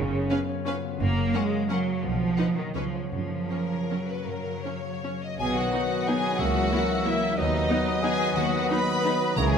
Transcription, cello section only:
0, 0, Header, 1, 2, 480
1, 0, Start_track
1, 0, Key_signature, 6, "major"
1, 0, Tempo, 345622
1, 1383, Time_signature, 3, 2, 24, 8
1, 3305, Tempo, 377834
1, 7144, Key_signature, 5, "major"
1, 7145, Tempo, 329852
1, 13223, End_track
2, 0, Start_track
2, 0, Title_t, "Cello section"
2, 0, Program_c, 0, 48
2, 0, Note_on_c, 0, 49, 69
2, 427, Note_off_c, 0, 49, 0
2, 1385, Note_on_c, 0, 58, 73
2, 1831, Note_off_c, 0, 58, 0
2, 1870, Note_on_c, 0, 56, 81
2, 2358, Note_off_c, 0, 56, 0
2, 2365, Note_on_c, 0, 54, 69
2, 2820, Note_off_c, 0, 54, 0
2, 2824, Note_on_c, 0, 53, 76
2, 3541, Note_off_c, 0, 53, 0
2, 3542, Note_on_c, 0, 51, 58
2, 3779, Note_off_c, 0, 51, 0
2, 3782, Note_on_c, 0, 53, 59
2, 4233, Note_off_c, 0, 53, 0
2, 4248, Note_on_c, 0, 53, 59
2, 5222, Note_off_c, 0, 53, 0
2, 5248, Note_on_c, 0, 54, 43
2, 6930, Note_off_c, 0, 54, 0
2, 7144, Note_on_c, 0, 47, 51
2, 7544, Note_off_c, 0, 47, 0
2, 8583, Note_on_c, 0, 37, 56
2, 8972, Note_off_c, 0, 37, 0
2, 10013, Note_on_c, 0, 39, 53
2, 10406, Note_off_c, 0, 39, 0
2, 11443, Note_on_c, 0, 39, 55
2, 11859, Note_off_c, 0, 39, 0
2, 12913, Note_on_c, 0, 37, 67
2, 13223, Note_off_c, 0, 37, 0
2, 13223, End_track
0, 0, End_of_file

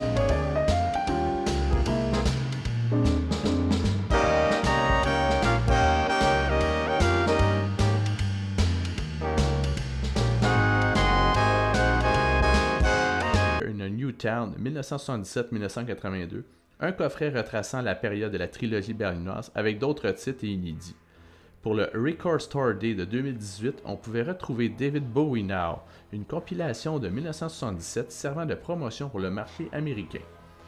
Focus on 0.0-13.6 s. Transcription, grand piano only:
0, 0, Header, 1, 2, 480
1, 0, Start_track
1, 0, Tempo, 395257
1, 1297, Time_signature, 4, 2, 24, 8
1, 16516, End_track
2, 0, Start_track
2, 0, Title_t, "Grand piano"
2, 0, Program_c, 0, 0
2, 0, Note_on_c, 0, 56, 51
2, 0, Note_on_c, 0, 60, 47
2, 0, Note_on_c, 0, 62, 57
2, 0, Note_on_c, 0, 75, 70
2, 188, Note_off_c, 0, 75, 0
2, 193, Note_on_c, 0, 73, 78
2, 340, Note_off_c, 0, 73, 0
2, 366, Note_on_c, 0, 74, 69
2, 662, Note_off_c, 0, 74, 0
2, 674, Note_on_c, 0, 75, 86
2, 821, Note_off_c, 0, 75, 0
2, 858, Note_on_c, 0, 77, 71
2, 1148, Note_off_c, 0, 77, 0
2, 1156, Note_on_c, 0, 79, 97
2, 1253, Note_off_c, 0, 56, 0
2, 1254, Note_off_c, 0, 60, 0
2, 1256, Note_off_c, 0, 62, 0
2, 1302, Note_on_c, 0, 55, 46
2, 1311, Note_on_c, 0, 65, 54
2, 1313, Note_on_c, 0, 61, 48
2, 2212, Note_off_c, 0, 55, 0
2, 2217, Note_off_c, 0, 61, 0
2, 2217, Note_off_c, 0, 65, 0
2, 2218, Note_off_c, 0, 79, 0
2, 2264, Note_on_c, 0, 56, 47
2, 2275, Note_on_c, 0, 58, 54
2, 2278, Note_on_c, 0, 64, 57
2, 2626, Note_off_c, 0, 56, 0
2, 2631, Note_off_c, 0, 58, 0
2, 2633, Note_off_c, 0, 64, 0
2, 3541, Note_on_c, 0, 56, 51
2, 3546, Note_on_c, 0, 60, 40
2, 3555, Note_on_c, 0, 62, 56
2, 3814, Note_off_c, 0, 56, 0
2, 3816, Note_off_c, 0, 60, 0
2, 3821, Note_off_c, 0, 62, 0
2, 4196, Note_on_c, 0, 56, 45
2, 4202, Note_on_c, 0, 60, 46
2, 4203, Note_on_c, 0, 62, 49
2, 4477, Note_off_c, 0, 56, 0
2, 4480, Note_off_c, 0, 60, 0
2, 4480, Note_off_c, 0, 62, 0
2, 16516, End_track
0, 0, End_of_file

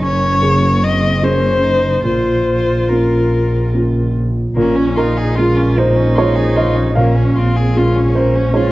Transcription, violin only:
0, 0, Header, 1, 2, 480
1, 0, Start_track
1, 0, Key_signature, -5, "minor"
1, 0, Tempo, 813008
1, 1216, Time_signature, 3, 2, 24, 8
1, 1216, Tempo, 835655
1, 2656, Tempo, 795756
1, 5157, End_track
2, 0, Start_track
2, 0, Title_t, "Violin"
2, 0, Program_c, 0, 40
2, 13, Note_on_c, 0, 73, 84
2, 495, Note_on_c, 0, 75, 81
2, 504, Note_off_c, 0, 73, 0
2, 729, Note_on_c, 0, 72, 82
2, 738, Note_off_c, 0, 75, 0
2, 1208, Note_off_c, 0, 72, 0
2, 1212, Note_on_c, 0, 72, 67
2, 1693, Note_on_c, 0, 70, 54
2, 1702, Note_off_c, 0, 72, 0
2, 2174, Note_off_c, 0, 70, 0
2, 2650, Note_on_c, 0, 58, 69
2, 2773, Note_on_c, 0, 61, 62
2, 2782, Note_off_c, 0, 58, 0
2, 2897, Note_on_c, 0, 65, 63
2, 2906, Note_off_c, 0, 61, 0
2, 3019, Note_on_c, 0, 68, 62
2, 3028, Note_off_c, 0, 65, 0
2, 3132, Note_on_c, 0, 65, 69
2, 3141, Note_off_c, 0, 68, 0
2, 3255, Note_on_c, 0, 61, 62
2, 3264, Note_off_c, 0, 65, 0
2, 3379, Note_on_c, 0, 58, 65
2, 3388, Note_off_c, 0, 61, 0
2, 3494, Note_on_c, 0, 61, 64
2, 3503, Note_off_c, 0, 58, 0
2, 3614, Note_on_c, 0, 65, 61
2, 3623, Note_off_c, 0, 61, 0
2, 3735, Note_on_c, 0, 68, 62
2, 3744, Note_off_c, 0, 65, 0
2, 3859, Note_on_c, 0, 65, 66
2, 3868, Note_off_c, 0, 68, 0
2, 3973, Note_on_c, 0, 61, 58
2, 3983, Note_off_c, 0, 65, 0
2, 4094, Note_off_c, 0, 61, 0
2, 4097, Note_on_c, 0, 58, 69
2, 4220, Note_on_c, 0, 61, 62
2, 4229, Note_off_c, 0, 58, 0
2, 4340, Note_on_c, 0, 65, 62
2, 4349, Note_off_c, 0, 61, 0
2, 4465, Note_on_c, 0, 68, 62
2, 4474, Note_off_c, 0, 65, 0
2, 4592, Note_on_c, 0, 65, 63
2, 4601, Note_off_c, 0, 68, 0
2, 4705, Note_on_c, 0, 61, 57
2, 4714, Note_off_c, 0, 65, 0
2, 4834, Note_on_c, 0, 58, 60
2, 4843, Note_off_c, 0, 61, 0
2, 4942, Note_on_c, 0, 61, 60
2, 4952, Note_off_c, 0, 58, 0
2, 5066, Note_on_c, 0, 65, 61
2, 5075, Note_off_c, 0, 61, 0
2, 5157, Note_off_c, 0, 65, 0
2, 5157, End_track
0, 0, End_of_file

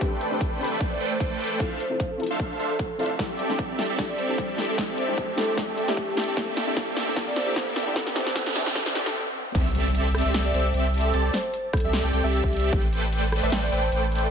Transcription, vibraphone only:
0, 0, Header, 1, 2, 480
1, 0, Start_track
1, 0, Tempo, 397351
1, 16, Time_signature, 4, 2, 24, 8
1, 17284, End_track
2, 0, Start_track
2, 0, Title_t, "Vibraphone"
2, 0, Program_c, 0, 11
2, 1105, Note_on_c, 0, 74, 86
2, 1194, Note_off_c, 0, 74, 0
2, 1214, Note_on_c, 0, 72, 83
2, 1298, Note_off_c, 0, 72, 0
2, 1345, Note_on_c, 0, 72, 72
2, 1416, Note_off_c, 0, 72, 0
2, 1823, Note_on_c, 0, 69, 87
2, 1986, Note_off_c, 0, 69, 0
2, 2175, Note_on_c, 0, 72, 86
2, 2545, Note_off_c, 0, 72, 0
2, 2545, Note_on_c, 0, 69, 92
2, 2751, Note_off_c, 0, 69, 0
2, 3266, Note_on_c, 0, 69, 88
2, 3336, Note_off_c, 0, 69, 0
2, 4942, Note_on_c, 0, 74, 86
2, 5032, Note_off_c, 0, 74, 0
2, 5054, Note_on_c, 0, 72, 87
2, 5138, Note_off_c, 0, 72, 0
2, 5181, Note_on_c, 0, 72, 75
2, 5254, Note_off_c, 0, 72, 0
2, 5663, Note_on_c, 0, 69, 86
2, 5993, Note_off_c, 0, 69, 0
2, 6013, Note_on_c, 0, 72, 88
2, 6384, Note_off_c, 0, 72, 0
2, 6493, Note_on_c, 0, 69, 90
2, 6864, Note_off_c, 0, 69, 0
2, 6971, Note_on_c, 0, 69, 89
2, 7077, Note_off_c, 0, 69, 0
2, 7104, Note_on_c, 0, 67, 88
2, 7310, Note_off_c, 0, 67, 0
2, 7344, Note_on_c, 0, 67, 95
2, 7747, Note_off_c, 0, 67, 0
2, 8784, Note_on_c, 0, 74, 91
2, 8873, Note_off_c, 0, 74, 0
2, 8894, Note_on_c, 0, 72, 90
2, 8978, Note_off_c, 0, 72, 0
2, 9023, Note_on_c, 0, 72, 77
2, 9095, Note_off_c, 0, 72, 0
2, 9503, Note_on_c, 0, 69, 93
2, 9666, Note_off_c, 0, 69, 0
2, 9853, Note_on_c, 0, 72, 85
2, 10222, Note_on_c, 0, 69, 93
2, 10224, Note_off_c, 0, 72, 0
2, 10429, Note_off_c, 0, 69, 0
2, 10943, Note_on_c, 0, 69, 91
2, 11015, Note_off_c, 0, 69, 0
2, 12624, Note_on_c, 0, 74, 90
2, 12713, Note_off_c, 0, 74, 0
2, 12735, Note_on_c, 0, 72, 90
2, 12818, Note_off_c, 0, 72, 0
2, 13346, Note_on_c, 0, 69, 92
2, 13674, Note_off_c, 0, 69, 0
2, 13694, Note_on_c, 0, 72, 85
2, 14065, Note_off_c, 0, 72, 0
2, 14174, Note_on_c, 0, 69, 91
2, 14545, Note_off_c, 0, 69, 0
2, 14656, Note_on_c, 0, 69, 93
2, 14760, Note_off_c, 0, 69, 0
2, 14784, Note_on_c, 0, 67, 96
2, 14990, Note_off_c, 0, 67, 0
2, 16465, Note_on_c, 0, 74, 89
2, 16553, Note_off_c, 0, 74, 0
2, 16575, Note_on_c, 0, 72, 91
2, 16659, Note_off_c, 0, 72, 0
2, 16703, Note_on_c, 0, 72, 76
2, 16775, Note_off_c, 0, 72, 0
2, 17185, Note_on_c, 0, 69, 90
2, 17284, Note_off_c, 0, 69, 0
2, 17284, End_track
0, 0, End_of_file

